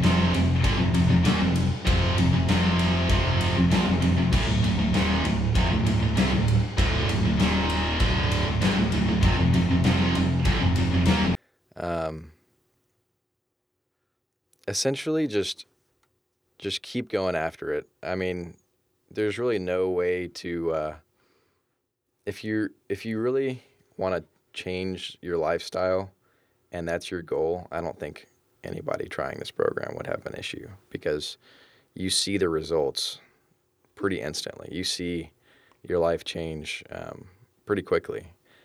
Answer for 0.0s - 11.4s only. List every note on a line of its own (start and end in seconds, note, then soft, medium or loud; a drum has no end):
0.02 0.32 F1 medium
0.02 0.33 F2 medium
0.02 0.33 C3 loud
0.02 0.34 F3 loud
0.02 snare loud
0.02 ride medium
0.34 0.63 F1 medium
0.34 0.59 F2 medium
0.34 0.59 C3 medium
0.34 ride medium
0.64 0.79 G1 medium
0.64 0.79 G2 medium
0.64 0.79 D3 loud
0.64 kick medium
0.64 ride loud
0.79 0.93 F1 medium
0.79 0.93 F2 medium
0.79 0.94 C3 medium
0.93 1.08 F1 medium
0.93 1.09 F2 medium
0.93 1.09 C3 medium
0.93 ride medium
1.09 1.24 F1 medium
1.09 1.26 F2 medium
1.09 1.24 C3 medium
1.24 1.40 D#2 loud
1.24 1.40 D#3 medium
1.24 1.40 A#3 loud
1.24 snare loud
1.24 ride loud
1.40 1.69 F1 medium
1.40 1.66 F2 medium
1.40 1.66 C3 medium
1.56 ride medium
1.85 2.16 F1 medium
1.85 2.16 F2 loud
1.85 2.17 C3 loud
1.85 2.17 F3 loud
1.85 kick loud
1.85 ride loud
2.17 2.32 F1 medium
2.17 2.32 F2 medium
2.17 2.33 C3 medium
2.17 ride medium
2.33 2.47 F1 medium
2.33 2.47 F2 medium
2.33 2.48 C3 medium
2.48 3.06 F1 loud
2.48 3.08 F2 medium
2.48 3.08 C3 medium
2.48 3.09 F3 loud
2.48 snare loud
2.48 ride medium
2.79 ride medium
3.09 3.52 F1 loud
3.09 3.55 F2 medium
3.09 3.55 C3 loud
3.09 3.55 F3 loud
3.09 kick loud
3.09 ride loud
3.41 ride medium
3.57 3.71 F1 medium
3.57 3.71 F2 medium
3.57 3.72 C3 medium
3.71 3.86 A#1 loud
3.71 3.86 A#2 medium
3.71 3.86 F3 loud
3.71 snare loud
3.71 ride medium
3.87 4.01 F1 medium
3.87 4.01 F2 medium
3.87 4.01 C3 medium
4.02 4.16 F1 medium
4.02 4.16 F2 medium
4.02 4.17 C3 medium
4.02 ride medium
4.17 4.32 F1 medium
4.17 4.32 F2 medium
4.17 4.33 C3 medium
4.32 4.47 D1 loud
4.32 4.46 D2 loud
4.32 4.46 A2 loud
4.32 kick loud
4.32 crash medium
4.47 4.63 D1 medium
4.47 4.62 D2 medium
4.47 4.62 A2 medium
4.63 4.77 D1 medium
4.63 4.77 D2 medium
4.63 4.78 A2 medium
4.63 ride medium
4.79 4.93 D1 medium
4.79 4.94 D2 medium
4.79 4.94 A2 medium
4.94 5.23 D#1 medium
4.94 5.24 D#2 medium
4.94 5.24 A#2 loud
4.94 5.24 D#3 medium
4.94 snare loud
4.94 ride medium
5.24 5.53 D1 medium
5.24 5.50 D2 medium
5.24 5.50 A2 medium
5.24 ride medium
5.55 5.70 F1 medium
5.55 5.70 F2 loud
5.55 5.71 C3 medium
5.55 kick loud
5.55 ride loud
5.71 5.85 D1 medium
5.71 5.85 D2 medium
5.71 5.86 A2 medium
5.86 6.00 D1 medium
5.86 6.01 D2 medium
5.86 6.02 A2 medium
5.86 ride medium
6.01 6.16 D1 medium
6.01 6.16 D2 medium
6.01 6.17 A2 medium
6.17 6.31 C2 medium
6.17 6.31 C3 loud
6.17 6.31 G3 loud
6.17 snare loud
6.17 ride loud
6.32 6.61 D1 medium
6.32 6.56 D2 medium
6.32 6.56 A2 medium
6.48 ride medium
6.78 7.06 D1 loud
6.78 7.08 D2 medium
6.78 7.08 A2 medium
6.78 7.08 D3 loud
6.78 kick loud
6.78 ride loud
7.08 7.22 D1 medium
7.08 7.24 D2 medium
7.08 7.24 A2 medium
7.08 ride medium
7.24 7.38 D1 medium
7.24 7.40 D2 medium
7.24 7.40 A2 medium
7.39 7.96 D#1 medium
7.39 7.99 D#2 medium
7.39 8.00 A#2 medium
7.39 8.00 D#3 medium
7.39 snare loud
7.39 ride medium
7.70 ride medium
8.00 8.43 D1 medium
8.00 8.45 D2 loud
8.00 8.45 A2 loud
8.00 8.46 D3 loud
8.00 kick loud
8.00 ride loud
8.32 ride medium
8.46 8.61 D1 medium
8.46 8.61 D2 medium
8.46 8.62 A2 medium
8.61 8.76 G1 loud
8.61 8.76 G2 loud
8.61 8.76 D3 loud
8.61 snare loud
8.61 ride loud
8.78 8.92 D1 medium
8.78 8.92 D2 medium
8.78 8.93 A2 medium
8.92 9.07 D1 medium
8.92 9.08 D2 medium
8.92 9.07 A2 medium
8.92 ride medium
9.09 9.22 D1 medium
9.09 9.24 D2 medium
9.09 9.24 A2 medium
9.22 9.37 F1 medium
9.22 9.38 F2 loud
9.22 9.38 C3 loud
9.22 kick loud
9.22 ride medium
9.39 9.53 F1 medium
9.39 9.53 F2 medium
9.39 9.54 C3 medium
9.54 9.68 F1 medium
9.54 9.70 F2 medium
9.54 9.70 C3 medium
9.54 ride medium
9.69 9.84 F1 medium
9.69 9.83 F2 medium
9.69 9.85 C3 medium
9.84 10.13 F1 medium
9.84 10.14 F2 medium
9.84 10.15 C3 loud
9.84 10.15 F3 loud
9.84 snare loud
9.84 ride medium
10.15 10.43 F1 medium
10.15 10.41 F2 medium
10.15 10.41 C3 medium
10.15 ride medium
10.45 10.60 G1 medium
10.45 10.60 G2 medium
10.45 10.61 D3 loud
10.45 kick loud
10.45 ride loud
10.61 10.75 F1 medium
10.61 10.77 F2 medium
10.61 10.77 C3 medium
10.76 10.91 F1 medium
10.76 10.93 F2 soft
10.76 10.93 C3 medium
10.76 ride medium
10.92 11.06 F1 medium
10.92 11.08 F2 medium
10.92 11.08 C3 medium
11.05 11.21 D#2 loud
11.05 snare loud
11.05 ride loud
11.10 11.23 D#3 medium
11.10 11.23 A#3 loud
11.22 11.35 F1 medium
11.22 11.35 F2 medium
11.22 11.35 C3 medium